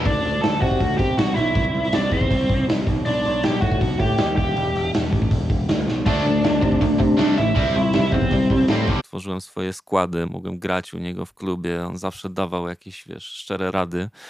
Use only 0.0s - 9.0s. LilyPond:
<<
  \new Staff \with { instrumentName = "Lead electric guitar" } { \time 4/4 \key d \mixolydian \tempo 4 = 160 <d' d''>4 <a' a''>8 <fis' fis''>4 <g' g''>8 <fis' fis''>8 <e' e''>8~ | <e' e''>4 <d' d''>8 <c' c''>4. r4 | <d' d''>4 <g' g''>8 <fis' fis''>4 <g' g''>4 <g' g''>8~ | <g' g''>4 r2. |
<d' d''>2.~ <d' d''>8 <e' e''>8~ | <e' e''>4. <c' c''>4. r4 | }
  \new Staff \with { instrumentName = "Overdriven electric guitar" } { \clef bass \time 4/4 \key d \mixolydian r1 | r1 | r1 | r1 |
<d a d'>8 <d a>8 <d a>8 <d a>8 <d a>8 <d a>8 <d a d'>8 <d a>8 | <c g c'>8 <c g>8 <c g>8 <c g>8 <c g>8 <c g>8 <c g c'>8 <g, d g>8 | }
  \new Staff \with { instrumentName = "Picked electric bass" } { \clef bass \time 4/4 \key d \mixolydian d,8 d,8 d,8 c8 d,8 c8 c,8 b,,8 | c,8 c,8 c,8 e,8 c,8 c,8 c,8 b,,8 | b,,8 b,,8 b,,8 a,8 b,,8 a,8 dis,8 e,,8 | e,,8 e,,8 e,,8 a,,8 e,,8 e,,8 d,8 b,,8 |
d,8 d,8 d,8 c8 d,8 c8 c,8 a,,8 | c,8 c,8 c,8 e,8 c,8 c,8 a,8 b,,8 | }
  \new DrumStaff \with { instrumentName = "Drums" } \drummode { \time 4/4 <hho bd>8 hho8 <hho sn>8 <hho bd>16 bd16 <hho bd>8 <hho bd>8 <hho sn>8 hho8 | <hho bd>8 hho8 <hho sn>8 <hho bd>16 bd16 <hho bd>8 <hho bd>8 <hho sn>8 <hho bd>8 | hho8 hho8 <hho sn>8 <hho bd>16 bd16 <hho bd>8 <hho bd>8 <hho sn>8 <hho bd>8 | hho8 hho8 <hho sn>8 <hho bd>16 bd16 <hho bd>8 <hho bd>8 <hho sn>8 sn8 |
<cymc hho bd>8 hho8 <hho sn>8 <hho bd>16 bd16 <hho bd>8 <hho bd>8 <hho sn>8 hho8 | <hho bd>8 hho8 <hho sn>8 <hho bd>16 bd16 <hho bd>8 <hho bd>8 <hho sn>8 <hho bd>8 | }
>>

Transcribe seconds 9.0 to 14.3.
Tworzyłem swoje składy, mogłem grać u niego w klubie. On zawsze dawał jakieś, wiesz, szczere rady.